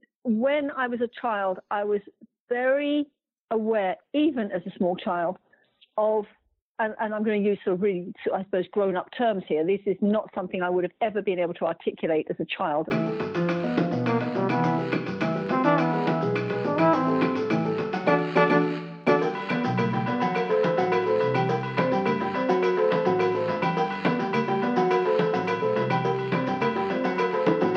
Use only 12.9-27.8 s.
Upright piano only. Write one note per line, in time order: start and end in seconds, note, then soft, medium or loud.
12.92 13.03 E3 medium
12.92 13.03 E4 medium
12.92 13.04 E5 medium
13.06 13.29 G3 medium
13.06 13.30 G4 medium
13.06 13.29 A4 medium
13.35 13.58 F3 medium
13.35 13.58 F4 loud
13.35 13.59 F5 medium
13.63 13.75 B3 medium
13.63 13.75 B4 medium
13.63 13.75 D#5 medium
13.77 13.89 F3 medium
13.77 13.89 F4 medium
13.77 13.90 F5 medium
13.91 14.15 B3 medium
13.91 14.15 B4 medium
13.91 14.16 D#5 medium
14.21 14.44 B3 medium
14.21 14.44 B4 medium
14.21 14.45 D#5 medium
14.49 14.61 E3 medium
14.49 14.61 E4 medium
14.49 14.61 E5 medium
14.64 14.75 E3 medium
14.64 14.76 E4 medium
14.64 14.76 E5 medium
14.78 15.02 G3 medium
14.78 15.02 G4 medium
14.78 15.02 B4 medium
15.06 15.18 G3 medium
15.06 15.18 G4 medium
15.06 15.18 B4 medium
15.21 15.33 E3 medium
15.21 15.33 E4 medium
15.21 15.33 E5 medium
15.35 15.59 G3 medium
15.35 15.59 G4 medium
15.35 15.59 B4 medium
15.64 15.88 E3 loud
15.64 15.88 E4 loud
15.64 15.88 E5 medium
15.93 16.05 G#3 medium
15.93 16.05 G#4 medium
15.93 16.05 B4 medium
16.07 16.19 E3 medium
16.07 16.19 E4 medium
16.07 16.19 E5 medium
16.22 16.45 G#3 medium
16.22 16.46 G#4 medium
16.22 16.46 B4 medium
16.50 16.73 G#3 medium
16.50 16.74 G#4 medium
16.50 16.74 B4 medium
16.79 16.91 E3 medium
16.79 16.91 E4 medium
16.79 16.91 E5 medium
16.93 17.05 E3 medium
16.93 17.05 E4 medium
16.93 17.05 E5 medium
17.08 17.31 G3 medium
17.08 17.31 G4 medium
17.08 17.31 A4 medium
17.36 17.48 G3 medium
17.36 17.48 G4 medium
17.36 17.48 A4 medium
17.50 17.62 E3 medium
17.50 17.62 E4 medium
17.50 17.62 E5 medium
17.65 17.88 G3 medium
17.65 17.88 G4 medium
17.65 17.88 A4 medium
17.93 18.05 F#3 medium
17.93 18.05 F#4 medium
17.93 18.05 F#5 medium
18.07 18.16 D4 loud
18.07 18.16 F#4 loud
18.07 18.17 A4 loud
18.36 18.45 D4 loud
18.36 18.45 F#4 loud
18.36 18.45 A4 loud
18.50 18.60 D4 loud
18.50 18.59 F#4 loud
18.50 18.59 A4 loud
19.07 19.16 D4 loud
19.07 19.16 F#4 loud
19.07 19.16 A4 loud
19.22 19.45 G3 medium
19.22 19.45 G4 medium
19.22 19.46 G5 medium
19.51 19.62 B3 medium
19.51 19.62 B4 medium
19.51 19.62 D5 medium
19.64 19.88 G3 medium
19.64 19.88 G4 medium
19.64 19.88 G5 medium
19.93 20.05 G3 medium
19.93 20.05 G4 medium
19.93 20.05 G5 medium
20.07 20.19 B3 medium
20.07 20.19 B4 medium
20.07 20.19 D5 medium
20.22 20.45 F#3 loud
20.22 20.45 F#4 loud
20.22 20.45 F#5 medium
20.49 20.61 A3 medium
20.49 20.61 A4 medium
20.49 20.61 C5 medium
20.63 20.75 A3 medium
20.63 20.76 A4 medium
20.63 20.76 C5 medium
20.77 21.01 F#3 medium
20.77 21.01 F#4 medium
20.77 21.01 F#5 loud
21.06 21.30 A3 medium
21.06 21.30 A4 medium
21.06 21.30 C5 medium
21.35 21.47 G3 medium
21.35 21.47 G4 medium
21.35 21.47 G5 loud
21.49 21.73 G3 medium
21.49 21.73 G4 medium
21.49 21.73 G5 medium
21.78 21.89 C4 medium
21.78 21.89 C5 medium
21.78 21.89 D5 medium
21.92 22.15 G3 medium
21.92 22.15 G4 medium
21.92 22.16 G5 medium
22.21 22.32 G3 medium
22.21 22.33 G4 medium
22.21 22.33 G5 medium
22.34 22.46 C4 medium
22.34 22.46 C5 medium
22.34 22.47 D5 medium
22.49 22.72 F#3 medium
22.49 22.72 F#4 medium
22.49 22.72 F#5 medium
22.77 22.89 A3 medium
22.77 22.89 A4 medium
22.77 22.89 C5 medium
22.92 23.03 A3 medium
22.92 23.04 A4 medium
23.06 23.29 F#3 medium
23.06 23.29 F#4 medium
23.06 23.29 F#5 medium
23.34 23.57 A3 medium
23.34 23.58 A4 medium
23.34 23.58 C5 medium
23.62 23.74 G3 medium
23.62 23.74 G4 medium
23.62 23.74 G5 medium
23.77 24.00 G3 medium
23.77 24.00 G4 medium
23.77 24.01 G5 medium
24.05 24.17 B3 medium
24.05 24.17 B4 medium
24.05 24.17 D5 medium
24.19 24.42 G3 medium
24.19 24.43 G4 medium
24.19 24.43 G5 medium
24.48 24.59 G3 loud
24.48 24.60 G4 medium
24.48 24.60 G5 loud
24.62 24.74 B3 medium
24.62 24.74 B4 medium
24.62 24.74 D5 medium
24.76 25.00 F#3 medium
24.76 25.00 F#4 loud
24.76 25.00 F#5 medium
25.05 25.16 A3 medium
25.05 25.17 A4 medium
25.05 25.17 C5 medium
25.19 25.30 A3 medium
25.19 25.31 A4 medium
25.19 25.31 C5 medium
25.33 25.56 F#3 medium
25.33 25.56 F#4 loud
25.33 25.57 F#5 medium
25.62 25.85 A3 medium
25.62 25.85 A4 medium
25.62 25.85 C5 medium
25.90 26.02 G3 loud
25.90 26.02 G4 medium
25.90 26.02 G5 loud
26.05 26.28 G3 medium
26.05 26.28 G4 medium
26.05 26.28 G5 medium
26.33 26.45 C4 medium
26.33 26.45 C5 medium
26.33 26.45 D5 medium
26.48 26.71 G3 medium
26.48 26.71 G4 loud
26.48 26.71 G5 medium
26.75 26.87 G3 medium
26.75 26.87 G4 medium
26.75 26.88 G5 medium
26.90 27.02 C4 medium
26.90 27.02 C5 medium
26.90 27.02 D5 medium
27.04 27.28 F#3 medium
27.04 27.28 F#4 loud
27.04 27.28 F#5 medium
27.33 27.44 A3 medium
27.33 27.45 A4 medium
27.33 27.45 C5 medium
27.47 27.58 A3 medium
27.47 27.59 A4 medium
27.47 27.59 C5 medium
27.61 27.77 F#3 medium
27.61 27.77 F#4 medium
27.61 27.77 F#5 medium